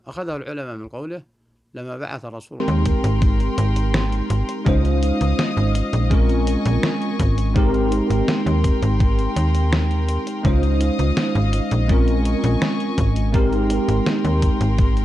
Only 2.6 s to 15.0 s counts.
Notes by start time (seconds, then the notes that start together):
Already playing: G#3 C4 D#4 G4 A#4 G5 C6
2.68 D#2, closed hi-hat
2.86 kick, closed hi-hat
3.04 G#1, closed hi-hat
3.22 kick, closed hi-hat
3.40 closed hi-hat
3.58 G#1, closed hi-hat
3.76 closed hi-hat
3.94 snare, closed hi-hat
4.12 closed hi-hat
4.30 G#1, closed hi-hat
4.49 closed hi-hat
4.65 C#2 G#3 C#4 D#4 F4 C5 D#5 F5 D#6, kick, closed hi-hat
4.85 closed hi-hat
5.03 closed hi-hat
5.21 C#2, closed hi-hat
5.39 snare, closed hi-hat
5.57 G#1, closed hi-hat
5.75 closed hi-hat
5.93 A#1, closed hi-hat
6.10 G#3 C4 C#4 F4 A#4 G#5 C#6, kick, closed hi-hat
6.29 closed hi-hat
6.47 closed hi-hat
6.65 A#1, closed hi-hat
6.83 snare, closed hi-hat
7.02 closed hi-hat
7.19 G#1, kick, closed hi-hat
7.38 closed hi-hat
7.54 G#3 C4 D#4 G4 A#4 G5 C6, kick, closed hi-hat
7.74 closed hi-hat
7.92 closed hi-hat
8.10 G#1, closed hi-hat
8.28 snare, closed hi-hat
8.46 D#2, closed hi-hat
8.64 kick, closed hi-hat
8.82 G#1, closed hi-hat
9.00 kick, closed hi-hat
9.19 closed hi-hat
9.36 D#2, closed hi-hat
9.55 closed hi-hat
9.73 snare, closed hi-hat
9.91 closed hi-hat
10.09 closed hi-hat
10.27 closed hi-hat
10.43 C#2 G#3 C#4 D#4 F4 C5 D#5 F5 D#6, kick, closed hi-hat
10.63 closed hi-hat
10.81 closed hi-hat
10.99 C#2, closed hi-hat
11.17 snare, closed hi-hat
11.35 G#1, closed hi-hat
11.53 closed hi-hat
11.71 A#1, closed hi-hat
11.88 G#3 C4 C#4 F4 A#4 G#5 C#6, kick, closed hi-hat
12.08 closed hi-hat
12.25 closed hi-hat
12.44 A#1, closed hi-hat
12.62 snare, closed hi-hat
12.80 closed hi-hat
12.98 G#1, kick, closed hi-hat
13.16 closed hi-hat
13.33 G#3 C4 D#4 G4 A#4 G5 C6, kick, closed hi-hat
13.53 closed hi-hat
13.70 closed hi-hat
13.88 G#1, closed hi-hat
14.06 snare, closed hi-hat
14.25 D#2, closed hi-hat
14.42 kick, closed hi-hat
14.61 G#1, closed hi-hat
14.78 kick, closed hi-hat
14.97 closed hi-hat